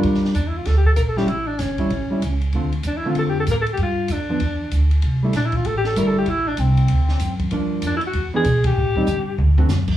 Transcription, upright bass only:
X:1
M:4/4
L:1/8
Q:"Swing" 1/4=193
K:Gdor
V:1 name="Upright bass" clef=bass
G,,2 E,,2 D,,2 B,,,2 | A,,,2 G,,,2 A,,, z ^C,,2 | D,,2 E,,2 F,,2 A,,2 | G,,2 F,,2 E,,2 D,,2 |
C,,2 B,,,2 A,,,2 G,,,2 | A,,,2 C,,2 D,,2 ^F,,2 | G,,2 F,,2 E,,2 =B,,2 | A,,2 G,,2 D,,2 ^F,,2 |]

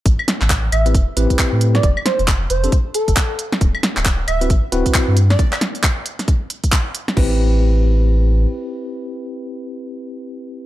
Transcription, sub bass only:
X:1
M:4/4
L:1/16
Q:"Swing 16ths" 1/4=135
K:Am
V:1 name="Sub bass" clef=bass
A,,, z2 A,,,3 A,,,2 E,,, z A,,, z2 A,,3 | F,,, z2 F,,,3 F,,, z4 F,,, z4 | D,,, z2 D,,,3 D,,,2 A,,, z D,,, z2 G,,3 | z16 |
A,,,12 z4 | z16 |]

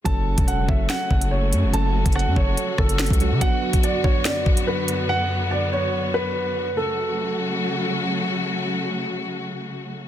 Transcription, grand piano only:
X:1
M:4/4
L:1/8
Q:1/4=143
K:F#m
V:1 name="Grand piano"
a2 f e f2 c2 | a2 f c2 A3 | f2 d c d2 B2 | f2 d c2 B3 |
A6 z2 | z8 |]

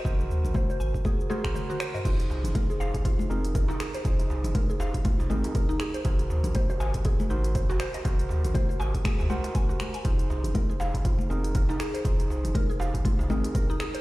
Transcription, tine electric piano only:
X:1
M:4/4
L:1/16
Q:"Swing 16ths" 1/4=120
K:Fphr
V:1 name="Tine electric piano"
[GBc]8- [GBc]2 [GBc] [GBc]4- [GBc] | [EAc]8- [EAc]2 [EAB]6 | [EAc]8- [EAc]2 [EAB]6 | [GBc]8- [GBc]2 [GBc]6 |
[GBc]8- [GBc]2 [GBc]6 | [EAc]8- [EAc]2 [EAB]6 | [EAc]8- [EAc]2 [EAB]6 |]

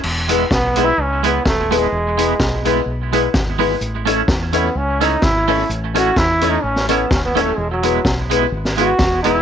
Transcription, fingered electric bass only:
X:1
M:4/4
L:1/8
Q:"Swing" 1/4=127
K:E
V:1 name="Fingered electric bass" clef=bass
E,,,2 B,,,2 C,,2 D,,,2 | E,,,2 B,,,2 B,,,2 G,,,2 | A,,,2 E,,2 C,,2 G,,,2 | A,,,2 E,,2 A,,,2 D,,,2 |
E,,,2 B,,,2 G,,,2 E,,,2 |]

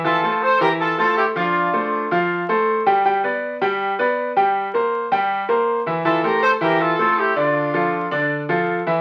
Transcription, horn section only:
X:1
M:4/4
L:1/8
Q:1/4=160
K:F
V:1 name="Horn section"
[FA]2 [Ac] [GB] [FA] [FA] [EG] [DF]- | [DF]3 z4 z | z8 | z8 |
[FA] [GB] [Ac] [GB] [FA]2 [EG] [DF]- | [DF]3 z4 z |]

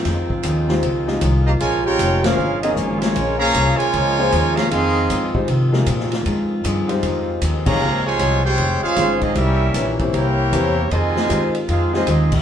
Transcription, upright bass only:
X:1
M:4/4
L:1/8
Q:"Swing" 1/4=155
K:Fm
V:1 name="Upright bass" clef=bass
F,,2 E,,2 D,,2 C,,2 | B,,,2 F,,,2 G,,,2 A,,,2 | B,,,2 C,, z D,,2 E,,2 | F,,2 A,,2 C,2 B,,2 |
A,,2 G,,2 F,,2 E,,2 | D,,2 C,,2 F,,, z A,,,2 | C,,2 B,,,2 C,,2 =E,,2 | F,,2 A,,2 F,,2 E,,2 |]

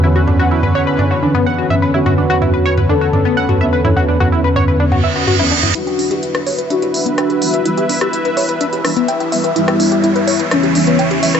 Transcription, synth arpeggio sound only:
X:1
M:4/4
L:1/16
Q:1/4=126
K:Edor
V:1 name="Synth arpeggio sound"
E F D F E B c B D F D B, f F e B | E F D F E B c B D F D B, f F e B | E F D F E B c B D F e F F E D E | E G D G E B c B D G D B, g G e B |
E G D G E B c B D G D B, g G e B | E G D G E B c B D G D B, g G e B |]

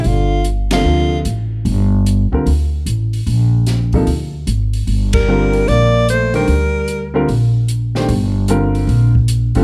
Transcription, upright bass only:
X:1
M:4/4
L:1/8
Q:"Swing" 1/4=150
K:Gm
V:1 name="Upright bass" clef=bass
G,,,4 D,,2 A,,,2 | G,,,3 z D,,2 A,,,2 | B,,,4 D,,2 _A,,,2 | G,,,4 B,,,4 |
D,,4 B,,,4 | G,,,4 B,,,3 G,,, |]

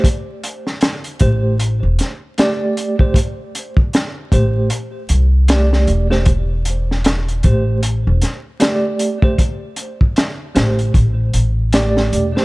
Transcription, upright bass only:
X:1
M:4/4
L:1/16
Q:"Swing 16ths" 1/4=77
K:Am
V:1 name="Upright bass" clef=bass
z6 A,,,3 E,,, z6 | z6 A,,,2 z2 C,,4 E,,,2- | E,,,6 A,,,3 E,,, z6 | z6 A,,,2 A,,,2 A,,,4 E,,, z |]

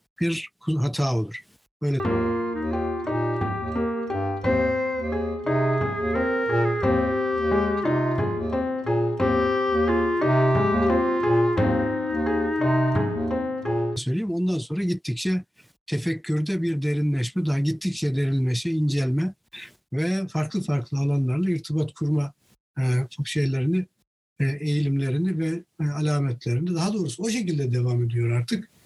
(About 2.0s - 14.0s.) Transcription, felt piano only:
X:1
M:7/8
L:1/8
Q:1/4=88
K:Fdor
V:1 name="Felt piano"
B,2 G E G B, G | C2 A E A C A | C2 A, E A C A | C2 A E A, C A |
C2 A E A C A |]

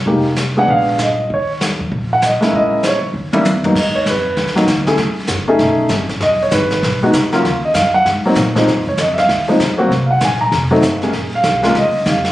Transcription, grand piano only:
X:1
M:4/4
L:1/8
Q:"Swing" 1/4=195
K:Ebm
V:1 name="Grand piano"
z3 g f2 e2 | d z4 g e2 | e2 [=cd] z4 z | e d c3 z3 |
z8 | ^d _d =B3 z3 | z e f g z4 | z d e [_f=f] z4 |
z [fg] a b z4 | z f3 e2 f z |]
V:2 name="Grand piano"
[A,B,E=G] z2 [A,C=DA]3 z2 | z6 z [A,B,D_F]- | [A,B,D_F]2 z3 [=G,B,DF] z [A,,_G,B,CE] | z4 z [G,B,CE] z [=A,D_F_A] |
z3 [=A,DE_A]3 z2 | z4 z [^G,=B,^D^F] z [^F,_B,_D=F] | z4 z [G,B,=CE] z [F,A,CE] | z4 z [F,A,=CE] z [G,B,CG] |
z4 z [G,=A,=CE] z [_A,B,DA] | z3 [A,B,DF] z4 |]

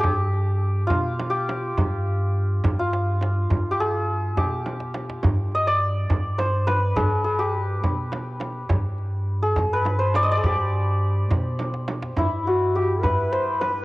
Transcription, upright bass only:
X:1
M:6/8
L:1/8
Q:3/8=69
K:none
V:1 name="Upright bass" clef=bass
G,,3 B,,3 | G,,3 G,,3 | G,,3 B,,3 | G,,3 G,,3 |
G,,3 B,,3 | G,,3 G,,3 | G,,3 B,,3 | G,,3 G,,3 |]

